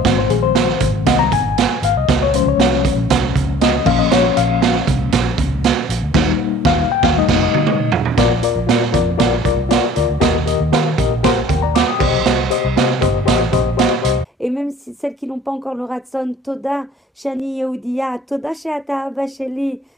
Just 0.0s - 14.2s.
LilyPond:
<<
  \new Staff \with { instrumentName = "Reed electric piano" } { \time 4/4 \key aes \major \tempo 4 = 118 << { c''16 c''16 aes'16 c''4 r16 ees''16 bes''16 aes''4 f''16 ees''16~ | ees''16 des''16 c''16 des''4 r4 r16 ees''8 f''16 ees''16 | des''8 f''4 r2 r8 | r4 f''8 g''16 f''16 ees''8 ees''4 r8 |
\key bes \major r1 | r2 r8 <bes' g''>16 <d'' bes''>16 <f'' d'''>16 <g'' ees'''>8 r16 | r1 | } \\ { r1 | r1 | r1 | r1 |
<f' bes' d''>8 <f' bes' d''>8 <f' bes' d''>8 <f' bes' d''>8 <f' bes' d''>8 <f' bes' d''>8 <f' bes' d''>8 <f' bes' d''>8 | <g' bes' ees''>8 <g' bes' ees''>8 <g' bes' f''>8 <g' bes' ees''>8 <g' bes' c''>8 r4 <g' c'' d'' ees''>8~ | <g' c'' d'' ees''>8 <g' c'' ees''>8 <g' c'' ees''>8 <g' c'' ees''>8 <g' c'' ees''>8 <g' c'' ees''>8 <g' c'' ees''>8 <g' c'' ees''>8 | } >> }
  \new Staff \with { instrumentName = "Reed electric piano" } { \clef bass \time 4/4 \key aes \major <ees aes c'>2 <ees aes c'>8 r4. | r8 <f aes des'>2. <f bes des'>8~ | <f bes des'>2.~ <f bes des'>8 r8 | <g bes ees'>4. r8 <g a ees'>4. r8 |
\key bes \major bes,4. r2 r8 | ees4. r2 c8~ | c4 r2. | }
  \new Staff \with { instrumentName = "Fingered electric bass" } { \clef bass \time 4/4 \key aes \major aes,,8 bes,,4 aes,,8 c,8 aes,,8. r16 aes,,16 c,16 | des,8. des,16 c,8. bes,,16 c,8 des,4 bes,,8~ | bes,,8 bes,,4 c,8 bes,,8 des,8. r16 bes,,16 d,16 | ees,8 r8 ees,8 r16 ees,8 f,,8 r4 r16 |
\key bes \major bes,,8 r16 bes,,16 bes,8 f,8 bes,,8 c,8. r16 d,16 d,16 | ees,8. ees,16 ees8 bes,,4 ees,8. r16 c,16 ces,16 | c,8 r16 c,16 c8 g,,8 a,,8 bes,,8. r16 c,16 e,,16 | }
  \new DrumStaff \with { instrumentName = "Drums" } \drummode { \time 4/4 <hh bd sn>8 hh8 <hh sn>16 sn16 <hh bd>8 <hh bd sn>8 <hh bd>8 <hh sn>8 hh8 | <hh bd sn>8 hh8 <hh sn>16 sn16 <hh bd>8 <hh bd sn>8 <hh bd>8 <hh sn>8 <cymc bd>8 | <hh sn>8 hh8 <hh sn>16 sn16 <hh bd>8 <hh bd sn>8 <hh bd>8 <hh sn>8 hh8 | <cymc bd sn>4 <bd sn>8. <bd sn>16 r16 <cymc bd sn>8 tommh16 toml8 tomfh16 tomfh16 |
<hh bd sn>8 hh8 <hh sn>16 sn16 <hh bd>8 <hh bd sn>8 <hh bd>8 <hh sn>8 hh8 | <hh bd sn>8 hh8 <hh sn>8 <hh bd>8 <hh bd sn>8 <hh bd>8 <hh sn>8 <cymc bd>8 | <hh sn>8 hh8 <hh sn>16 sn16 <hh bd>8 <hh bd sn>8 <hh bd>8 <hh sn>8 hh8 | }
>>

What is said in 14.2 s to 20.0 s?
Et même si celles qui n'ont pas encore le Ratson, Toda chez Ani Yehudia, Toda chez Ata Sheli,